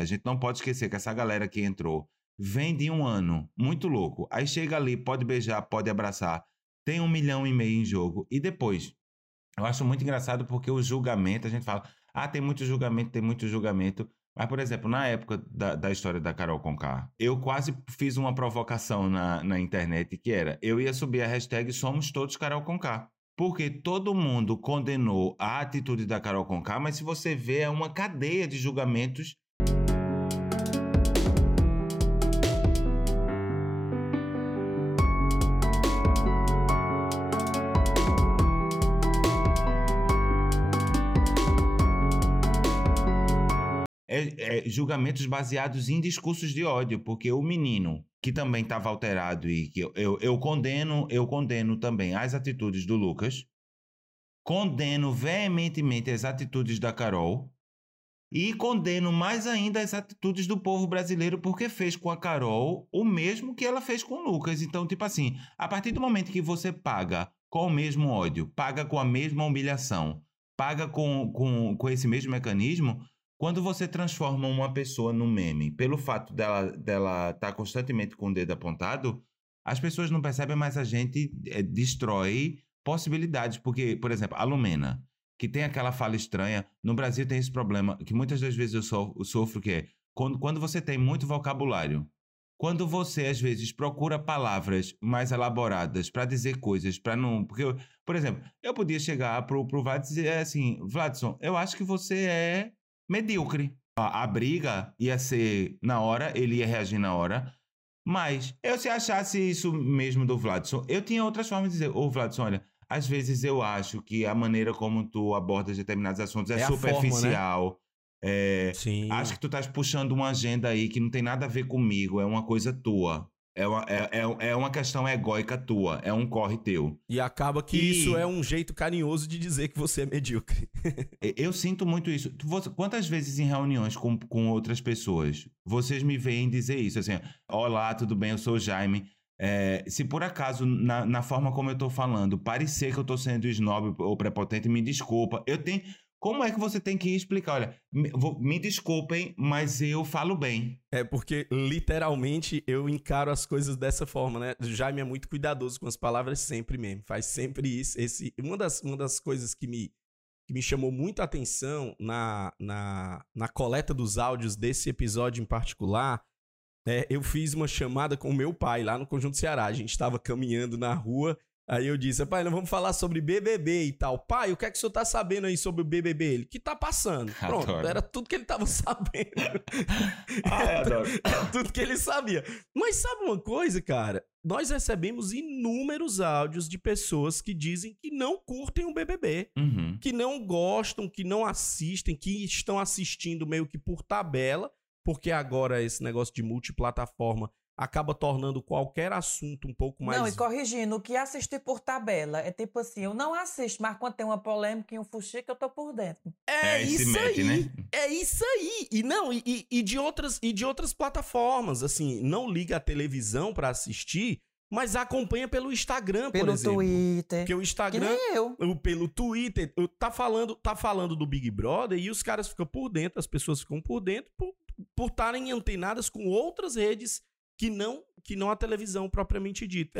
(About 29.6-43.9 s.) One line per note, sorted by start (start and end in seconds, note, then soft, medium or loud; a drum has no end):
29.60 29.96 F#1 loud
29.60 29.88 F#2 medium
29.60 29.67 C#3 medium
29.60 30.52 F#3 medium
29.60 30.52 A3 medium
29.60 30.09 C#4 loud
29.67 30.08 C#3 medium
29.67 closed hi-hat medium
29.88 30.94 F#2 loud
29.88 closed hi-hat medium
30.09 31.15 C#3 medium
30.31 closed hi-hat medium
30.52 30.93 A3 medium
30.52 cross-stick medium
30.52 closed hi-hat medium
30.59 closed hi-hat medium
30.66 closed hi-hat medium
30.73 31.58 C#4 medium
30.73 closed hi-hat medium
30.94 31.25 F#1 loud
30.94 31.58 A3 medium
30.94 kick medium
31.05 closed hi-hat medium
31.15 31.58 F#3 medium
31.15 snare loud
31.15 closed hi-hat medium
31.26 31.36 C#2 loud
31.26 kick loud
31.37 31.57 F#1 loud
31.37 31.58 C#3 medium
31.37 kick medium
31.37 closed hi-hat medium
31.58 31.78 E1 loud
31.58 32.64 E3 loud
31.58 kick loud
31.58 closed hi-hat medium
31.79 32.86 G3 medium
31.90 closed hi-hat medium
32.01 32.45 E1 loud
32.01 closed hi-hat medium
32.22 32.63 E4 medium
32.22 cross-stick medium
32.22 closed hi-hat medium
32.33 closed hi-hat medium
32.43 32.55 B2 loud
32.43 33.28 E5 loud
32.43 snare loud
32.54 32.64 E1 loud
32.64 33.26 D1 loud
32.64 33.28 E4 medium
32.64 kick medium
32.75 closed hi-hat medium
32.86 33.28 B3 medium
33.07 33.28 G3 medium
33.07 closed hi-hat medium
33.28 34.35 G2 loud
33.50 34.56 D3 medium
33.92 34.33 B3 medium
34.13 34.98 D4 loud
34.35 34.98 B3 medium
34.56 34.98 G3 medium
34.77 34.98 D3 medium
34.98 35.39 F#1 loud
34.98 36.05 F#2 medium
34.98 38.36 F#3 medium
34.98 38.36 C#4 medium
34.98 38.35 A4 medium
34.98 38.36 F#5 medium
34.98 35.83 C#6 loud
34.98 kick loud
34.98 closed hi-hat medium
35.20 36.26 C#3 medium
35.31 closed hi-hat medium
35.41 36.02 F#1 loud
35.41 closed hi-hat medium
35.62 36.04 A3 medium
35.62 36.26 B5 medium
35.62 cross-stick medium
35.62 closed hi-hat medium
35.73 closed hi-hat medium
35.83 36.90 C#4 loud
35.83 36.68 C#6 medium
35.83 snare loud
36.05 36.76 F#1 loud
36.05 37.11 A3 medium
36.05 kick medium
36.16 closed hi-hat medium
36.26 37.32 F#3 medium
36.26 37.61 B5 medium
36.48 36.89 C#3 medium
36.48 closed hi-hat medium
36.69 37.75 F#2 loud
36.69 37.32 C#6 loud
36.69 closed hi-hat medium
36.90 37.96 C#3 medium
37.12 closed hi-hat medium
37.32 37.74 A3 medium
37.32 37.96 C#6 medium
37.32 cross-stick medium
37.32 closed hi-hat medium
37.40 closed hi-hat medium
37.47 closed hi-hat medium
37.54 38.39 C#4 loud
37.54 closed hi-hat medium
37.75 38.06 F#1 loud
37.75 38.39 A3 medium
37.75 39.02 B5 medium
37.75 kick medium
37.86 closed hi-hat medium
37.96 38.39 F#3 medium
37.96 38.39 C#6 medium
37.96 snare loud
37.96 closed hi-hat medium
38.07 38.17 C#2 loud
38.07 kick loud
38.18 38.38 F#1 loud
38.18 38.39 C#3 medium
38.18 kick medium
38.18 closed hi-hat medium
38.39 38.59 E1 loud
38.39 40.07 E3 medium
38.39 39.45 E3 loud
38.39 40.07 E4 medium
38.39 41.76 B4 medium
38.39 41.76 G5 medium
38.39 39.23 C#6 loud
38.39 kick loud
38.39 closed hi-hat medium
38.60 39.67 G3 medium
38.71 closed hi-hat medium
38.82 39.26 E1 loud
38.82 closed hi-hat medium
39.03 39.44 E4 medium
39.03 39.66 B5 medium
39.03 cross-stick medium
39.03 closed hi-hat medium
39.14 closed hi-hat medium
39.24 39.36 B2 loud
39.24 40.09 E5 loud
39.24 40.09 C#6 loud
39.24 snare loud
39.35 39.45 E1 loud
39.45 40.07 D1 loud
39.45 40.09 E4 medium
39.45 kick medium
39.56 closed hi-hat medium
39.66 40.09 B3 medium
39.66 41.02 B5 medium
39.88 40.09 G3 medium
39.88 closed hi-hat medium
40.09 40.64 G1 loud
40.09 41.15 G2 loud
40.09 41.78 G3 medium
40.09 41.78 D4 medium
40.09 40.72 C#6 loud
40.09 closed hi-hat medium
40.31 41.37 D3 medium
40.52 closed hi-hat medium
40.62 40.90 G2 loud
40.73 41.14 B3 medium
40.73 41.37 C#6 medium
40.73 cross-stick medium
40.73 closed hi-hat medium
40.80 closed hi-hat medium
40.87 41.14 G1 loud
40.87 closed hi-hat soft
40.94 41.79 D4 loud
40.94 closed hi-hat medium
41.15 41.38 G1 loud
41.15 41.79 B3 medium
41.15 42.43 B5 medium
41.15 kick medium
41.26 closed hi-hat medium
41.37 41.47 F#1 loud
41.37 41.79 G3 medium
41.37 41.79 C#6 medium
41.37 snare loud
41.37 closed hi-hat medium
41.47 41.58 G1 loud
41.47 kick loud
41.58 41.78 G1 loud
41.58 41.79 D3 medium
41.58 kick medium
41.58 cross-stick medium
41.58 closed hi-hat medium
41.79 42.20 F#1 loud
41.79 42.86 F#2 loud
41.79 43.86 F#3 medium
41.79 43.86 C#4 medium
41.79 43.86 A4 medium
41.79 43.86 F#5 medium
41.79 42.64 C#6 loud
41.79 kick loud
41.79 closed hi-hat medium
42.01 43.07 C#3 medium
42.12 closed hi-hat medium
42.22 42.83 F#1 loud
42.22 closed hi-hat medium
42.43 42.84 A3 medium
42.43 43.06 B5 medium
42.43 cross-stick medium
42.43 closed hi-hat medium
42.54 closed hi-hat medium
42.64 43.71 C#4 loud
42.64 43.49 C#6 medium
42.64 snare loud
42.86 43.57 F#1 loud
42.86 43.86 A3 medium
42.86 kick medium
42.97 closed hi-hat medium
43.07 43.86 F#3 loud
43.07 43.86 B5 medium
43.28 43.69 C#3 medium
43.28 closed hi-hat medium
43.49 43.86 F#2 loud
43.49 43.86 C#6 loud
43.49 closed hi-hat medium
43.71 43.86 C#3 medium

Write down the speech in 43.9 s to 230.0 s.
é, é, julgamentos baseados em discursos de ódio. Porque o menino, que também estava alterado e que eu, eu, eu condeno, eu condeno também as atitudes do Lucas, condeno veementemente as atitudes da Carol e condeno mais ainda as atitudes do povo brasileiro porque fez com a Carol o mesmo que ela fez com o Lucas. Então, tipo assim, a partir do momento que você paga com o mesmo ódio, paga com a mesma humilhação, paga com, com, com esse mesmo mecanismo, quando você transforma uma pessoa num meme, pelo fato dela dela estar constantemente com o dedo apontado, as pessoas não percebem, mas a gente eh, destrói possibilidades. Porque, por exemplo, a Lumena, que tem aquela fala estranha, no Brasil tem esse problema, que muitas das vezes eu so- eu sofro, que é quando, quando você tem muito vocabulário, quando você às vezes procura palavras mais elaboradas para dizer coisas, para não. Porque, eu- por exemplo, eu podia chegar pro, pro Vlad e dizer assim: Vladson, eu acho que você é medíocre. A, a briga ia ser na hora, ele ia reagir na hora. Mas eu se achasse isso mesmo do Vladson, eu tinha outras formas de dizer, ô Vladson, olha, às vezes eu acho que a maneira como tu abordas determinados assuntos é, É a forma, né? superficial. É, Sim. acho que tu estás puxando uma agenda aí que não tem nada a ver comigo, é uma coisa tua. É uma, é, é, é uma questão egóica tua, é um corre teu. E acaba que E- isso é um jeito carinhoso de dizer que você é medíocre. Eu sinto muito isso. Você- Quantas vezes em reuniões com, com outras pessoas vocês me veem dizer isso? Assim, olá, tudo bem? Eu sou o Jaime. É, se por acaso, na, na forma como eu tô falando, parecer que eu tô sendo snob ou prepotente, me desculpa. Eu tenho. Como é que você tem que explicar? Olha, me, vou- me desculpem, mas eu falo bem. É porque, literalmente, eu encaro as coisas dessa forma, né? Jaime é muito cuidadoso com as palavras sempre mesmo. Faz sempre isso. Esse, uma, das, uma das coisas que me, que me chamou muito a atenção na, na, na coleta dos áudios desse episódio em particular é, eu fiz uma chamada com o meu pai lá no Conjunto Ceará. A gente estava caminhando na rua, Aí eu disse, pai, nós vamos falar sobre BBB e tal. Pai, o que é que o senhor tá sabendo aí sobre o BBB? Ele, que tá passando. Pronto, Adoro. era tudo que ele tava sabendo. Ai, adoro. tudo que ele sabia. Mas sabe uma coisa, cara? Nós recebemos inúmeros áudios de pessoas que dizem que não curtem o BBB, Uhum. que não gostam, que não assistem, que estão assistindo meio que por tabela, porque agora esse negócio de multiplataforma acaba tornando qualquer assunto um pouco mais Não, e corrigindo, o que assistir por tabela é tipo assim, eu não assisto, mas quando tem uma polêmica e um fuxico, eu tô por dentro. É, É, isso mete, aí. né? É isso aí. E não, e, e- e de outras e de outras plataformas, assim, não liga a televisão pra assistir, mas acompanha pelo Instagram, por Pelo exemplo. Twitter. Porque o Que Instagram, nem eu. pelo Twitter, tá falando, tá falando do Big Brother e os caras ficam por dentro, as pessoas ficam por dentro por por estarem antenadas com outras redes que não que não a televisão propriamente dita.